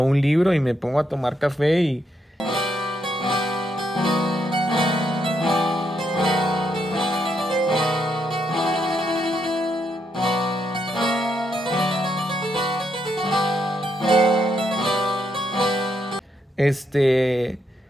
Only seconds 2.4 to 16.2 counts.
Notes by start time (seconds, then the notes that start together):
2.45 B2 G3 B3
2.50 D4 D5
2.55 G4 B4
3.04 C#5
3.21 B2 G3 B3
3.30 D4 G4 B4
3.78 G4
3.95 D#2 F#3
4.04 B3 D#4 F#4
4.52 F#5
4.68 D#2 F#3 A3
4.73 B3 F#5
4.78 B4 D#5
5.24 E5
5.41 E2 E3 G3
5.45 B3 D5
5.99 C5
6.14 F#2 D#3 A3
6.19 B3 B4
6.24 D#4 F#4
6.75 A4
6.92 G2 E3 G3
6.97 B3 B4
7.13 D5
7.25 E5
7.38 D5
7.50 C5
7.67 B2 D#3 A3
7.72 B3 B4
7.77 D#4 F#4
8.31 F#4
8.49 E2 E3 G3
8.55 B3 E4
8.65 F#4
8.74 E4
8.82 F#4
8.90 E4
8.99 F#4
9.07 E4
9.15 F#4
9.24 E4
9.33 F#4
9.43 E4
10.15 B2 F#3
10.22 B3 D4 F#4
10.75 F#5
10.88 D5
10.94 C#3 A#3 C#4
11.01 A#4 C#5 E5
11.53 D#5
11.66 B4
11.70 D3 F#3 B3
11.79 D5
11.91 E5
12.04 C#5
12.17 D5
12.30 C#5
12.42 A4
12.54 D4 F#4 B4
12.80 C#5
12.94 B4
13.05 A4
13.17 F#4
13.24 G2 D3
13.31 B3 D4 G4
13.83 G5
14.00 A2 F#3 C4
14.08 A4 C5 F#5
14.58 E5
14.71 C#5
14.77 B2 G3 B3
14.81 D4 D5
14.86 G4 B4
15.35 C#5
15.52 B2 G3 B3
15.60 D4 G4 B4
16.12 G4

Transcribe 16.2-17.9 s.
este